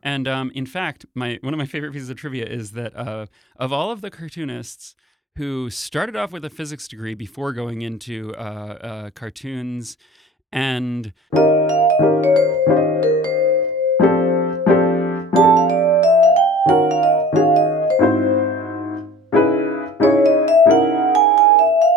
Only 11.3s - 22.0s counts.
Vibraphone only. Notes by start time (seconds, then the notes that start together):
11.36 D#5
11.69 F5
11.90 D#5
12.24 C#5
12.36 C5
13.03 A#4
13.24 C5
15.36 A5
15.57 F5
15.70 D5
16.03 E5
16.23 F5
16.36 G5
16.69 F#5
16.91 F5
17.03 D#5
17.36 F5
17.56 D#5
17.90 C5
20.03 C#5
20.26 D#5
20.48 E5
20.71 F#5
21.15 G#5
21.38 G#5
21.59 E5
21.82 F5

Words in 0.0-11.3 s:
And um, in fact, my one of my favorite pieces of trivia is that uh, of all of the cartoonists who started off with a physics degree before going into uh, uh, cartoons, and